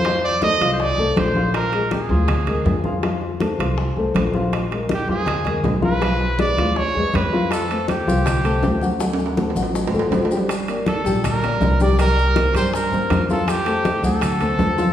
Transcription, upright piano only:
\new Staff \with { instrumentName = "Upright piano" } { \time 4/4 \key bes \major \tempo 4 = 161 <f f' f''>4 <a a' c''>8 <f f' f''>4 <a a' c''>4 <f f' f''>8~ | <f f' f''>8 <aes aes' bes'>4 <f f' f''>4 <aes aes' bes'>4 <f f' f''>8 | <f f' f''>4 <a a' c''>8 <f f' f''>4 <a a' c''>4 <f f' f''>8~ | <f f' f''>8 <aes aes' bes'>4 <f f' f''>4 <aes aes' bes'>4 <f f' f''>8 |
<f f' f''>4 <gis gis' b'>8 <f f' f''>4 <gis gis' b'>4 <f f' f''>8~ | <f f' f''>8 <a a' c''>4 <f f' f''>4 <a a' c''>4 <ges ges' ges''>8 | <fis fis' fis''>4 <a a' c''>8 <fis fis' fis''>4 <a a' c''>4 <g g' g''>8~ | <g g' g''>8 <bes bes' d''>4 <g g' g''>4 <bes bes' d''>4 <g g' g''>8 |
<g g' g''>4 <bes bes' c''>8 <g g' g''>4 <bes bes' c''>4 <f f' f''>8~ | <f f' f''>8 <a a' c''>4 <fis fis' fis''>4 <a a' c''>4 <f f' f''>8 | }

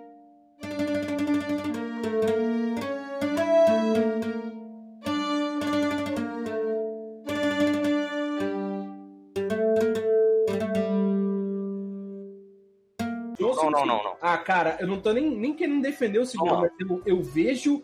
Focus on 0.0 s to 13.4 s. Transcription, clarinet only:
\new Staff \with { instrumentName = "Clarinet" } { \time 4/4 \tempo 4 = 108 r4 d'4 d'4 bes8 a8 | bes4 cis'8. d'16 e'4 bes8 bes8 | r4 d'4 d'4 bes8 a8 | r4 d'4 d'4 g8. r16 |
r1 | r1 | }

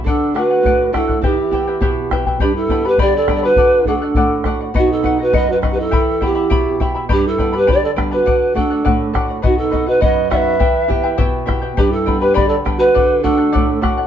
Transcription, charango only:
\new Staff \with { instrumentName = "Charango" } { \time 2/4 \key e \minor \tempo 4 = 102 <a' d'' fis''>8 <a' d'' fis''>16 <d'' fis''>16 <a' d'' fis''>8 <a' d'' fis''>16 <d'' fis''>16 | <e' g' b' e'' g''>8 <e' b' e'' g''>16 <e' b' g''>16 <e' g' b' e'' g''>8 <e' b' e'' g''>16 <e' b' g''>16 | <g' b' d'' g'' b''>8 <b' d'' g'' b''>16 <b' d'' b''>16 <g' b' d'' g'' b''>8 <b' d'' g'' b''>16 <b' d'' b''>16 | <a' d'' fis''>8 <a' d'' fis''>16 <d'' fis''>16 <a' d'' fis''>8 <a' d'' fis''>16 <d'' fis''>16 |
<b' dis'' fis''>8 <b' dis'' fis''>16 <dis'' fis''>16 <b' dis'' fis''>8 <b' dis'' fis''>16 <dis'' fis''>16 | <e' g' e'' g'' b''>8 <e' e'' g'' b''>16 <e' e'' b''>16 <e' g' e'' g'' b''>8 <e' e'' g'' b''>16 <e' e'' b''>16 | <g' b' d'' g'' b''>8 <b' d'' g'' b''>16 <b' d'' b''>16 <g' b' d'' g'' b''>8 <b' d'' g'' b''>16 <b' d'' b''>16 | <a' d'' fis''>8 <a' d'' fis''>16 <d'' fis''>16 <a' d'' fis''>8 <a' d'' fis''>16 <d'' fis''>16 |
<b' dis'' fis''>8 <b' dis'' fis''>16 <dis'' fis''>16 <b' dis'' fis''>8 <b' dis'' fis''>16 <dis'' fis''>16 | <e' g' b' e'' g''>8 <e' b' e'' g''>16 <e' b' g''>16 <e' g' b' e'' g''>8 <e' b' e'' g''>16 <e' b' g''>16 | <g' b' d'' g'' b''>8 <b' d'' g'' b''>16 <b' d'' b''>16 <g' b' d'' g'' b''>8 <b' d'' g'' b''>16 <b' d'' b''>16 | <a' d'' fis''>8 <a' d'' fis''>16 <d'' fis''>16 <a' d'' fis''>8 <a' d'' fis''>16 <d'' fis''>16 | }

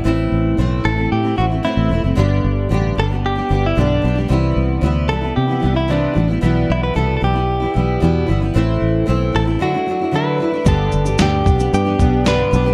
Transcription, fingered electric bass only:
\new Staff \with { instrumentName = "Fingered electric bass" } { \clef bass \time 4/4 \key g \major \tempo 4 = 113 a,,8 a,,8 b,,8 a,,8 a,8 a,,8 r16 a,,16 e,,16 fis,,16 | g,,8 g,,8 a,,8 g,,4 g,,8 b,,8 b,,8 | c,8 c,8 d,8 c,8 c8 c,4 a,,8 | b,,8 b,,8 c,8 b,,4 b,,8 e,8 g,,8 |
a,,8 a,,8 b,,8 a,,8 r2 | g,,8 g,,8 d,8 b,,8 g,8 b,,4 b,,8 | }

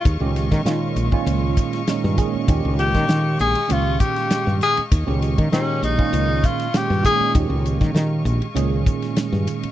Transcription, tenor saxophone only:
\new Staff \with { instrumentName = "Tenor saxophone" } { \time 4/4 \key ees \mixolydian \tempo 4 = 99 r1 | r8 g'4 aes'8 f'8 g'4 aes'8 | r4 des'8 ees'4 f'8 g'8 aes'8 | r1 | }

